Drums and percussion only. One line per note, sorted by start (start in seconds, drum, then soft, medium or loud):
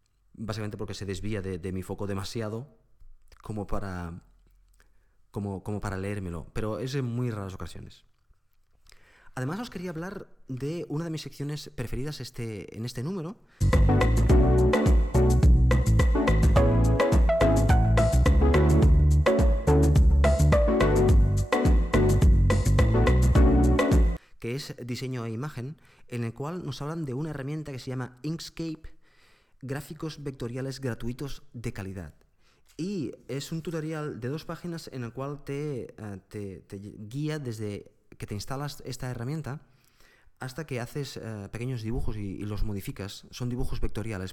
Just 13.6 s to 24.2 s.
13.60 shaker medium
13.73 kick medium
13.73 cross-stick loud
13.73 high bongo medium
13.73 shaker medium
14.01 cross-stick loud
14.01 shaker medium
14.17 low bongo medium
14.17 shaker medium
14.30 kick loud
14.30 low conga medium
14.30 shaker medium
14.58 shaker soft
14.73 cross-stick loud
14.73 shaker medium
14.86 kick loud
14.86 high bongo medium
14.86 low conga medium
14.86 shaker medium
15.15 shaker medium
15.30 shaker medium
15.43 kick loud
15.43 low conga medium
15.43 shaker medium
15.71 cross-stick medium
15.71 high bongo medium
15.71 low bongo medium
15.71 shaker medium
15.86 shaker medium
15.99 kick medium
15.99 cross-stick medium
15.99 high bongo medium
15.99 shaker medium
16.28 cross-stick loud
16.28 shaker soft
16.43 kick medium
16.43 low bongo medium
16.43 shaker medium
16.56 kick loud
16.56 low conga medium
16.56 shaker medium
16.84 shaker soft
17.00 cross-stick loud
17.00 shaker medium
17.12 kick loud
17.12 high bongo medium
17.12 low conga medium
17.12 shaker medium
17.41 cross-stick loud
17.41 shaker medium
17.57 low bongo medium
17.57 shaker medium
17.69 kick loud
17.69 low conga medium
17.69 shaker medium
17.97 cross-stick medium
17.97 open hi-hat soft
17.97 high bongo medium
17.97 low bongo medium
17.97 shaker soft
18.13 shaker medium
18.26 kick medium
18.26 cross-stick loud
18.26 high bongo medium
18.26 shaker medium
18.54 cross-stick loud
18.54 shaker soft
18.70 low bongo medium
18.70 shaker medium
18.82 kick loud
18.82 low conga medium
18.82 shaker medium
19.11 shaker soft
19.26 cross-stick loud
19.26 shaker medium
19.39 kick medium
19.39 high bongo medium
19.39 low conga medium
19.39 shaker medium
19.67 shaker medium
19.83 low bongo medium
19.83 shaker medium
19.96 kick loud
19.96 low conga medium
19.96 shaker medium
20.24 cross-stick medium
20.24 open hi-hat medium
20.24 high bongo medium
20.24 low bongo medium
20.24 shaker medium
20.39 shaker medium
20.52 kick medium
20.52 cross-stick medium
20.52 high bongo medium
20.52 shaker medium
20.80 cross-stick loud
20.80 shaker medium
20.96 low bongo medium
20.96 shaker medium
21.09 kick loud
21.09 low conga medium
21.09 shaker medium
21.37 shaker soft
21.53 cross-stick loud
21.53 shaker medium
21.65 kick medium
21.65 high bongo medium
21.65 low conga medium
21.65 shaker medium
21.94 cross-stick loud
21.94 shaker medium
22.09 low bongo medium
22.09 shaker medium
22.22 kick loud
22.22 low conga medium
22.22 shaker medium
22.50 cross-stick medium
22.50 open hi-hat medium
22.50 high bongo medium
22.50 low bongo medium
22.50 shaker medium
22.66 shaker medium
22.79 kick medium
22.79 cross-stick loud
22.79 high bongo medium
22.79 shaker medium
23.07 cross-stick loud
23.07 shaker medium
23.22 low bongo medium
23.22 shaker medium
23.35 kick loud
23.35 low conga medium
23.35 shaker medium
23.64 shaker soft
23.79 cross-stick loud
23.79 shaker medium
23.92 kick loud
23.92 high bongo medium
23.92 low conga medium
23.92 shaker medium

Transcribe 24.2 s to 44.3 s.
que es diseño e imagen, en el cual nos hablan de una herramienta que se llama Inkscape, gráficos vectoriales gratuitos de calidad. Y es un tutorial de dos páginas en el cual te, eh, guía desde que te instalas esta herramienta hasta que haces eh, pequeños dibujos y, y, los modificas. Son dibujos vectoriales.